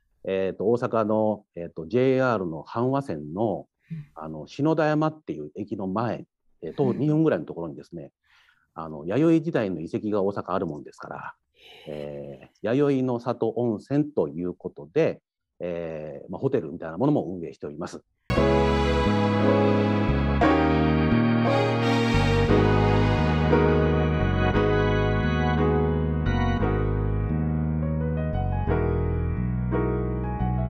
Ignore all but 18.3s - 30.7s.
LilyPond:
<<
  \new Staff \with { instrumentName = "String section" } { \time 6/8 \key gis \minor \tempo 4. = 58 << { b'4. gis'4 r8 | r4. gis'8 ais'4 | gis'2 r4 | r2. |
r2. | r2. | } \\ { <e' gis'>4. <b e'>4. | r2 <cis' g'>4 | <b dis'>2 r4 | r2. |
r2. | r2. | } >> }
  \new Staff \with { instrumentName = "Grand piano" } { \time 6/8 \key gis \minor << { r2. | r2. | r2. | r2. |
r4. r16 cis''16 b'16 dis''16 fis''16 gis''16~ | gis''16 r2 gis''16 fis''16 e''16 | } \\ { <cis b cis' e' gis' cis''>4. <b cis' e' gis' bis' cis''>4. | <dis ais cis' dis' fis' g' cis''>4. <ais cis' dis' cis'' g''>4. | <gis, gis b dis' fis' b'>4. <gis b dis' fis' ais'>4. | <gis, gis b dis' fis' b'>4. <gis b dis' fis' gis'>4. |
<gis, gis b dis' fis' ais'>4. r4. | <e gis dis' e' fis' ais'>4. <gis dis' e' fis' ais'>4. | } >> }
  \new Staff \with { instrumentName = "Tonewheel organ" } { \time 6/8 \key gis \minor <e gis b cis' gis'>2. | <dis ais cis' g''>2. | <dis fis gis b fis'>2. | <gis b fis'>4. r4 <ais b fis'>8 |
r2. | r2. | }
  \new Staff \with { instrumentName = "Fingered electric bass" } { \clef bass \time 6/8 \key gis \minor cis,4 gis,4. cis,8 | dis,4 ais,4. g,,8 | gis,,4 dis,4. fis,,8 | gis,,4 dis,4. fis,,8 |
gis,,4 dis,4. fis,,8 | e,,4 b,,4. b,,8 | }
>>